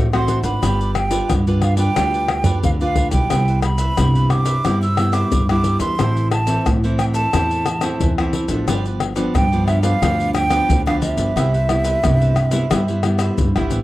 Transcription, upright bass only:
0, 0, Header, 1, 2, 480
1, 0, Start_track
1, 0, Key_signature, 0, "major"
1, 0, Tempo, 671141
1, 448, Time_signature, 4, 2, 24, 8
1, 9897, End_track
2, 0, Start_track
2, 0, Title_t, "Upright bass"
2, 0, Program_c, 0, 32
2, 0, Note_on_c, 0, 33, 86
2, 275, Note_off_c, 0, 33, 0
2, 308, Note_on_c, 0, 32, 64
2, 419, Note_off_c, 0, 32, 0
2, 448, Note_on_c, 0, 31, 79
2, 856, Note_off_c, 0, 31, 0
2, 927, Note_on_c, 0, 43, 89
2, 1335, Note_off_c, 0, 43, 0
2, 1407, Note_on_c, 0, 38, 84
2, 1815, Note_off_c, 0, 38, 0
2, 1889, Note_on_c, 0, 38, 82
2, 2194, Note_off_c, 0, 38, 0
2, 2228, Note_on_c, 0, 35, 71
2, 2338, Note_off_c, 0, 35, 0
2, 2365, Note_on_c, 0, 36, 82
2, 2773, Note_off_c, 0, 36, 0
2, 2846, Note_on_c, 0, 48, 92
2, 3254, Note_off_c, 0, 48, 0
2, 3323, Note_on_c, 0, 43, 82
2, 3733, Note_off_c, 0, 43, 0
2, 3805, Note_on_c, 0, 43, 87
2, 4112, Note_off_c, 0, 43, 0
2, 4147, Note_on_c, 0, 40, 74
2, 4257, Note_off_c, 0, 40, 0
2, 4285, Note_on_c, 0, 33, 78
2, 4693, Note_off_c, 0, 33, 0
2, 4767, Note_on_c, 0, 45, 87
2, 5175, Note_off_c, 0, 45, 0
2, 5247, Note_on_c, 0, 40, 88
2, 5655, Note_off_c, 0, 40, 0
2, 5726, Note_on_c, 0, 40, 86
2, 6032, Note_off_c, 0, 40, 0
2, 6068, Note_on_c, 0, 33, 74
2, 6178, Note_off_c, 0, 33, 0
2, 6205, Note_on_c, 0, 31, 77
2, 6614, Note_off_c, 0, 31, 0
2, 6684, Note_on_c, 0, 43, 94
2, 7094, Note_off_c, 0, 43, 0
2, 7166, Note_on_c, 0, 38, 95
2, 7575, Note_off_c, 0, 38, 0
2, 7646, Note_on_c, 0, 38, 85
2, 7953, Note_off_c, 0, 38, 0
2, 7990, Note_on_c, 0, 31, 76
2, 8099, Note_off_c, 0, 31, 0
2, 8123, Note_on_c, 0, 36, 74
2, 8533, Note_off_c, 0, 36, 0
2, 8609, Note_on_c, 0, 48, 101
2, 9017, Note_off_c, 0, 48, 0
2, 9089, Note_on_c, 0, 43, 90
2, 9498, Note_off_c, 0, 43, 0
2, 9570, Note_on_c, 0, 43, 83
2, 9672, Note_off_c, 0, 43, 0
2, 9696, Note_on_c, 0, 31, 82
2, 9796, Note_off_c, 0, 31, 0
2, 9800, Note_on_c, 0, 33, 72
2, 9897, Note_off_c, 0, 33, 0
2, 9897, End_track
0, 0, End_of_file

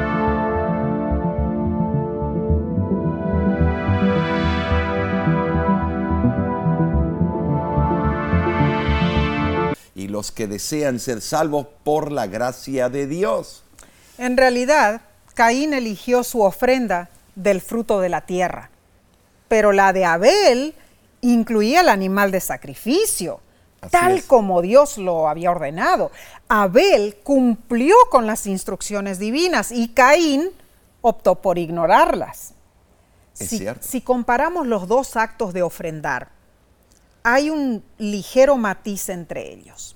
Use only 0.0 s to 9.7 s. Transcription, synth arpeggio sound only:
0, 0, Header, 1, 2, 480
1, 0, Start_track
1, 0, Tempo, 555556
1, 231, Time_signature, 4, 2, 24, 8
1, 8416, End_track
2, 0, Start_track
2, 0, Title_t, "Synth arpeggio sound"
2, 0, Program_c, 0, 84
2, 112, Note_on_c, 0, 53, 75
2, 186, Note_off_c, 0, 53, 0
2, 233, Note_on_c, 0, 38, 78
2, 306, Note_off_c, 0, 38, 0
2, 474, Note_on_c, 0, 41, 72
2, 547, Note_off_c, 0, 41, 0
2, 592, Note_on_c, 0, 53, 72
2, 666, Note_off_c, 0, 53, 0
2, 713, Note_on_c, 0, 50, 75
2, 786, Note_off_c, 0, 50, 0
2, 953, Note_on_c, 0, 38, 71
2, 1026, Note_off_c, 0, 38, 0
2, 1074, Note_on_c, 0, 53, 67
2, 1146, Note_off_c, 0, 53, 0
2, 1193, Note_on_c, 0, 38, 76
2, 1266, Note_off_c, 0, 38, 0
2, 1432, Note_on_c, 0, 41, 73
2, 1506, Note_off_c, 0, 41, 0
2, 1553, Note_on_c, 0, 53, 73
2, 1626, Note_off_c, 0, 53, 0
2, 1674, Note_on_c, 0, 50, 79
2, 1746, Note_off_c, 0, 50, 0
2, 1914, Note_on_c, 0, 38, 73
2, 1987, Note_off_c, 0, 38, 0
2, 2033, Note_on_c, 0, 53, 72
2, 2106, Note_off_c, 0, 53, 0
2, 2153, Note_on_c, 0, 40, 82
2, 2226, Note_off_c, 0, 40, 0
2, 2391, Note_on_c, 0, 43, 74
2, 2465, Note_off_c, 0, 43, 0
2, 2512, Note_on_c, 0, 55, 74
2, 2585, Note_off_c, 0, 55, 0
2, 2632, Note_on_c, 0, 52, 76
2, 2705, Note_off_c, 0, 52, 0
2, 2872, Note_on_c, 0, 40, 72
2, 2945, Note_off_c, 0, 40, 0
2, 2991, Note_on_c, 0, 55, 68
2, 3065, Note_off_c, 0, 55, 0
2, 3111, Note_on_c, 0, 40, 78
2, 3185, Note_off_c, 0, 40, 0
2, 3350, Note_on_c, 0, 43, 75
2, 3424, Note_off_c, 0, 43, 0
2, 3471, Note_on_c, 0, 55, 72
2, 3545, Note_off_c, 0, 55, 0
2, 3591, Note_on_c, 0, 52, 76
2, 3665, Note_off_c, 0, 52, 0
2, 3831, Note_on_c, 0, 40, 74
2, 3905, Note_off_c, 0, 40, 0
2, 3949, Note_on_c, 0, 55, 73
2, 4024, Note_off_c, 0, 55, 0
2, 4069, Note_on_c, 0, 40, 83
2, 4144, Note_off_c, 0, 40, 0
2, 4308, Note_on_c, 0, 43, 70
2, 4384, Note_off_c, 0, 43, 0
2, 4430, Note_on_c, 0, 55, 73
2, 4504, Note_off_c, 0, 55, 0
2, 4551, Note_on_c, 0, 52, 77
2, 4625, Note_off_c, 0, 52, 0
2, 4790, Note_on_c, 0, 40, 71
2, 4864, Note_off_c, 0, 40, 0
2, 4908, Note_on_c, 0, 55, 67
2, 4983, Note_off_c, 0, 55, 0
2, 5029, Note_on_c, 0, 40, 79
2, 5104, Note_off_c, 0, 40, 0
2, 5269, Note_on_c, 0, 40, 76
2, 5344, Note_off_c, 0, 40, 0
2, 5389, Note_on_c, 0, 47, 98
2, 5434, Note_off_c, 0, 47, 0
2, 5509, Note_on_c, 0, 43, 78
2, 5554, Note_off_c, 0, 43, 0
2, 5749, Note_on_c, 0, 52, 72
2, 5824, Note_off_c, 0, 52, 0
2, 5869, Note_on_c, 0, 52, 74
2, 5981, Note_off_c, 0, 52, 0
2, 5988, Note_on_c, 0, 38, 81
2, 6064, Note_off_c, 0, 38, 0
2, 6227, Note_on_c, 0, 41, 71
2, 6303, Note_off_c, 0, 41, 0
2, 6348, Note_on_c, 0, 53, 75
2, 6424, Note_off_c, 0, 53, 0
2, 6468, Note_on_c, 0, 50, 77
2, 6543, Note_off_c, 0, 50, 0
2, 6709, Note_on_c, 0, 38, 74
2, 6784, Note_off_c, 0, 38, 0
2, 6830, Note_on_c, 0, 53, 70
2, 6904, Note_off_c, 0, 53, 0
2, 6949, Note_on_c, 0, 38, 76
2, 7024, Note_off_c, 0, 38, 0
2, 7190, Note_on_c, 0, 41, 74
2, 7265, Note_off_c, 0, 41, 0
2, 7310, Note_on_c, 0, 53, 73
2, 7384, Note_off_c, 0, 53, 0
2, 7430, Note_on_c, 0, 50, 77
2, 7504, Note_off_c, 0, 50, 0
2, 7671, Note_on_c, 0, 38, 76
2, 7745, Note_off_c, 0, 38, 0
2, 7790, Note_on_c, 0, 53, 74
2, 7864, Note_off_c, 0, 53, 0
2, 7910, Note_on_c, 0, 38, 80
2, 7984, Note_off_c, 0, 38, 0
2, 8151, Note_on_c, 0, 41, 71
2, 8225, Note_off_c, 0, 41, 0
2, 8271, Note_on_c, 0, 53, 74
2, 8345, Note_off_c, 0, 53, 0
2, 8416, End_track
0, 0, End_of_file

